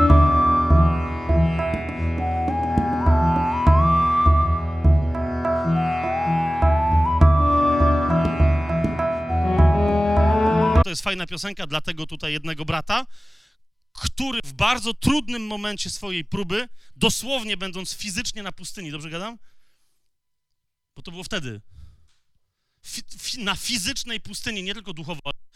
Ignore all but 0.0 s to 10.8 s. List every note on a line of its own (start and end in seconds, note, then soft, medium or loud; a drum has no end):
0.00 1.97 E2 medium
0.00 0.11 B2 medium
0.00 0.73 E3 medium
0.00 0.24 D4 medium
0.09 2.58 B2 medium
0.09 0.95 D6 medium
0.09 tabla na medium
0.09 tabla ge medium
0.70 1.34 E3 medium
0.70 tabla tin medium
0.70 tabla ge medium
1.29 tabla tin medium
1.29 tabla ge medium
1.34 3.19 E3 medium
1.59 tabla na medium
1.74 tabla ke medium
1.89 tabla te medium
1.97 4.41 E2 medium
2.18 2.52 F#5 medium
2.18 tabla te medium
2.48 3.03 G#5 medium
2.48 tabla te medium
2.59 5.01 B2 medium
2.63 tabla te medium
2.78 tabla ke medium
2.93 tabla te medium
3.01 3.12 B5 medium
3.06 3.55 A5 medium
3.06 tabla na medium
3.06 tabla ge medium
3.19 3.79 E3 medium
3.36 tabla te medium
3.53 3.69 B5 medium
3.67 4.57 D6 loud
3.67 tabla na loud
3.67 tabla ge medium
3.79 5.64 E3 medium
4.26 tabla tin medium
4.26 tabla ge medium
4.41 6.86 E2 medium
4.84 tabla tin medium
4.84 tabla ge medium
5.02 7.46 B2 medium
5.15 tabla na medium
5.45 tabla na medium
5.64 6.25 E3 medium
5.75 6.06 F#5 medium
6.04 6.19 G5 medium
6.04 tabla tin medium
6.19 6.62 G#5 medium
6.25 8.08 E3 medium
6.62 6.74 G#5 medium
6.62 tabla na medium
6.62 tabla ge medium
6.74 7.07 A5 medium
6.86 9.28 E2 medium
6.92 tabla ge medium
7.06 7.20 B5 medium
7.21 8.06 D6 medium
7.21 tabla na loud
7.21 tabla ge medium
7.37 8.22 D4 medium
7.46 9.90 B2 medium
7.80 tabla tin medium
7.80 tabla ge medium
8.08 8.69 E3 medium
8.08 tabla na medium
8.25 tabla ke medium
8.40 tabla tin medium
8.40 tabla ge medium
8.69 10.50 E3 medium
8.69 tabla na medium
8.84 tabla ke medium
8.99 tabla na medium
9.29 10.83 E2 medium
9.29 9.59 F#5 medium
9.43 9.71 F#3 soft
9.57 10.17 G#5 medium
9.57 tabla na medium
9.57 tabla ge medium
9.73 10.33 G#3 medium
9.88 10.83 B2 soft
9.88 tabla te medium
10.17 10.28 G#5 medium
10.17 tabla na medium
10.17 tabla ge medium
10.28 10.78 A3 medium
10.28 10.64 A5 medium
10.47 10.83 E3 medium
10.47 tabla te medium
10.62 10.76 B5 loud
10.75 10.83 B3 medium
10.75 10.83 D6 loud
10.75 tabla na medium
10.75 tabla ge medium